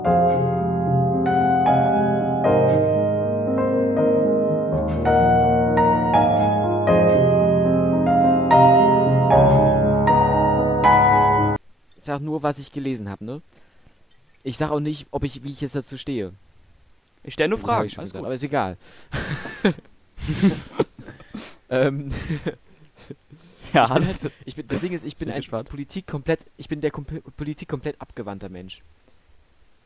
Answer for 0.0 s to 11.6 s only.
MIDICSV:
0, 0, Header, 1, 2, 480
1, 0, Start_track
1, 0, Tempo, 814111
1, 35, Time_signature, 3, 2, 24, 8
1, 995, Tempo, 768246
1, 2435, Tempo, 720288
1, 3875, Tempo, 750939
1, 4835, Tempo, 873362
1, 5315, Tempo, 776197
1, 7192, End_track
2, 0, Start_track
2, 0, Title_t, "Grand piano"
2, 0, Program_c, 0, 0
2, 0, Control_c, 0, 64, 127
2, 27, Note_on_c, 0, 77, 65
2, 31, Note_on_c, 0, 72, 51
2, 34, Note_on_c, 0, 68, 51
2, 38, Note_on_c, 0, 41, 40
2, 45, Control_c, 0, 64, 0
2, 157, Control_c, 0, 64, 127
2, 201, Note_on_c, 0, 48, 30
2, 354, Note_on_c, 0, 56, 31
2, 456, Note_off_c, 0, 48, 0
2, 515, Note_on_c, 0, 48, 35
2, 614, Note_off_c, 0, 56, 0
2, 672, Note_on_c, 0, 60, 35
2, 733, Note_off_c, 0, 72, 0
2, 734, Note_off_c, 0, 68, 0
2, 742, Note_on_c, 0, 78, 63
2, 755, Note_off_c, 0, 77, 0
2, 773, Note_off_c, 0, 48, 0
2, 833, Note_on_c, 0, 56, 36
2, 929, Note_off_c, 0, 60, 0
2, 979, Note_on_c, 0, 80, 67
2, 986, Note_off_c, 0, 78, 0
2, 986, Note_on_c, 0, 77, 51
2, 987, Note_on_c, 0, 75, 47
2, 991, Note_on_c, 0, 48, 32
2, 1091, Note_off_c, 0, 56, 0
2, 1156, Note_on_c, 0, 56, 35
2, 1255, Note_off_c, 0, 48, 0
2, 1322, Note_on_c, 0, 48, 34
2, 1416, Note_off_c, 0, 56, 0
2, 1452, Note_off_c, 0, 75, 0
2, 1452, Note_off_c, 0, 77, 0
2, 1458, Note_off_c, 0, 41, 0
2, 1466, Note_on_c, 0, 75, 65
2, 1473, Note_off_c, 0, 80, 0
2, 1473, Note_on_c, 0, 72, 53
2, 1475, Note_on_c, 0, 70, 52
2, 1479, Note_on_c, 0, 44, 43
2, 1482, Note_off_c, 0, 48, 0
2, 1492, Control_c, 0, 64, 0
2, 1604, Control_c, 0, 64, 127
2, 1637, Note_on_c, 0, 51, 33
2, 1784, Note_on_c, 0, 56, 32
2, 1889, Note_off_c, 0, 51, 0
2, 1946, Note_on_c, 0, 58, 37
2, 2042, Note_off_c, 0, 56, 0
2, 2109, Note_on_c, 0, 60, 39
2, 2163, Note_off_c, 0, 72, 0
2, 2164, Note_off_c, 0, 70, 0
2, 2176, Note_on_c, 0, 72, 59
2, 2185, Note_off_c, 0, 75, 0
2, 2205, Note_off_c, 0, 58, 0
2, 2269, Note_on_c, 0, 58, 36
2, 2368, Note_off_c, 0, 60, 0
2, 2419, Note_off_c, 0, 72, 0
2, 2419, Note_on_c, 0, 75, 57
2, 2426, Note_on_c, 0, 70, 48
2, 2428, Note_on_c, 0, 51, 34
2, 2428, Note_on_c, 0, 72, 43
2, 2534, Note_off_c, 0, 58, 0
2, 2604, Note_on_c, 0, 56, 36
2, 2698, Note_off_c, 0, 51, 0
2, 2768, Note_on_c, 0, 51, 35
2, 2863, Note_off_c, 0, 56, 0
2, 2894, Note_off_c, 0, 70, 0
2, 2895, Note_off_c, 0, 72, 0
2, 2897, Note_off_c, 0, 44, 0
2, 2917, Note_off_c, 0, 75, 0
2, 2920, Note_on_c, 0, 39, 45
2, 2926, Note_off_c, 0, 51, 0
2, 2935, Control_c, 0, 64, 0
2, 3014, Control_c, 0, 64, 127
2, 3078, Note_on_c, 0, 46, 36
2, 3142, Note_on_c, 0, 78, 68
2, 3149, Note_on_c, 0, 70, 51
2, 3150, Note_on_c, 0, 75, 50
2, 3231, Note_on_c, 0, 53, 33
2, 3331, Note_off_c, 0, 46, 0
2, 3394, Note_on_c, 0, 58, 40
2, 3489, Note_off_c, 0, 53, 0
2, 3557, Note_on_c, 0, 63, 38
2, 3604, Note_off_c, 0, 70, 0
2, 3605, Note_off_c, 0, 75, 0
2, 3621, Note_on_c, 0, 82, 76
2, 3627, Note_off_c, 0, 78, 0
2, 3651, Note_off_c, 0, 58, 0
2, 3714, Note_on_c, 0, 58, 36
2, 3811, Note_off_c, 0, 63, 0
2, 3845, Note_off_c, 0, 39, 0
2, 3863, Note_on_c, 0, 80, 76
2, 3867, Note_off_c, 0, 82, 0
2, 3867, Note_on_c, 0, 77, 50
2, 3870, Note_on_c, 0, 44, 45
2, 3870, Note_on_c, 0, 75, 50
2, 3874, Note_off_c, 0, 58, 0
2, 3885, Control_c, 0, 64, 0
2, 3996, Control_c, 0, 64, 127
2, 4028, Note_on_c, 0, 56, 39
2, 4185, Note_on_c, 0, 63, 38
2, 4186, Note_on_c, 0, 65, 42
2, 4279, Note_off_c, 0, 56, 0
2, 4314, Note_off_c, 0, 77, 0
2, 4315, Note_off_c, 0, 75, 0
2, 4327, Note_off_c, 0, 44, 0
2, 4328, Note_off_c, 0, 63, 0
2, 4328, Note_off_c, 0, 65, 0
2, 4334, Note_on_c, 0, 75, 76
2, 4338, Note_off_c, 0, 80, 0
2, 4341, Note_on_c, 0, 68, 55
2, 4341, Note_on_c, 0, 72, 57
2, 4343, Note_on_c, 0, 41, 47
2, 4352, Control_c, 0, 64, 0
2, 4453, Control_c, 0, 64, 127
2, 4512, Note_on_c, 0, 48, 39
2, 4672, Note_on_c, 0, 56, 36
2, 4770, Note_off_c, 0, 48, 0
2, 4832, Note_on_c, 0, 60, 43
2, 4925, Note_off_c, 0, 56, 0
2, 4984, Note_on_c, 0, 63, 41
2, 5046, Note_off_c, 0, 68, 0
2, 5046, Note_off_c, 0, 72, 0
2, 5060, Note_on_c, 0, 77, 73
2, 5065, Note_off_c, 0, 75, 0
2, 5084, Note_off_c, 0, 60, 0
2, 5156, Note_on_c, 0, 60, 42
2, 5249, Note_off_c, 0, 63, 0
2, 5303, Note_off_c, 0, 77, 0
2, 5303, Note_on_c, 0, 82, 91
2, 5309, Note_on_c, 0, 75, 69
2, 5312, Note_on_c, 0, 77, 68
2, 5313, Note_on_c, 0, 48, 40
2, 5420, Note_off_c, 0, 60, 0
2, 5481, Note_on_c, 0, 56, 43
2, 5581, Note_off_c, 0, 48, 0
2, 5648, Note_on_c, 0, 48, 41
2, 5737, Note_off_c, 0, 56, 0
2, 5774, Note_off_c, 0, 75, 0
2, 5776, Note_off_c, 0, 77, 0
2, 5777, Note_off_c, 0, 41, 0
2, 5795, Note_on_c, 0, 80, 71
2, 5796, Note_off_c, 0, 82, 0
2, 5803, Note_off_c, 0, 48, 0
2, 5803, Note_on_c, 0, 73, 58
2, 5804, Note_on_c, 0, 75, 57
2, 5806, Note_on_c, 0, 37, 58
2, 5810, Control_c, 0, 64, 0
2, 5893, Control_c, 0, 64, 127
2, 5961, Note_on_c, 0, 44, 40
2, 6118, Note_on_c, 0, 56, 40
2, 6211, Note_off_c, 0, 44, 0
2, 6248, Note_off_c, 0, 73, 0
2, 6248, Note_off_c, 0, 75, 0
2, 6268, Note_off_c, 0, 80, 0
2, 6270, Note_on_c, 0, 82, 86
2, 6281, Note_on_c, 0, 59, 47
2, 6367, Note_off_c, 0, 56, 0
2, 6432, Note_on_c, 0, 63, 45
2, 6529, Note_off_c, 0, 59, 0
2, 6588, Note_on_c, 0, 59, 46
2, 6689, Note_off_c, 0, 63, 0
2, 6743, Note_on_c, 0, 83, 87
2, 6748, Note_on_c, 0, 78, 69
2, 6749, Note_on_c, 0, 80, 64
2, 6752, Note_off_c, 0, 82, 0
2, 6756, Note_on_c, 0, 44, 41
2, 6850, Note_off_c, 0, 59, 0
2, 6917, Note_on_c, 0, 56, 44
2, 7013, Note_off_c, 0, 44, 0
2, 7078, Note_on_c, 0, 44, 43
2, 7170, Note_off_c, 0, 56, 0
2, 7192, Note_off_c, 0, 37, 0
2, 7192, Note_off_c, 0, 44, 0
2, 7192, Note_off_c, 0, 78, 0
2, 7192, Note_off_c, 0, 80, 0
2, 7192, Note_off_c, 0, 83, 0
2, 7192, End_track
0, 0, End_of_file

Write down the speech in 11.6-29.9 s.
sag nur, was ich gelesen habe, ne? Ich sag auch nicht, ob ich, wie ich jetzt dazu stehe. Ich stelle nur Fragen. alles gesagt, gut. aber ist egal. ähm, Ja, ich bin halt, ich bin, das Ding ist, ich bin ein gespannt. Politik komplett, ich bin der Komp Politik komplett abgewandter Mensch.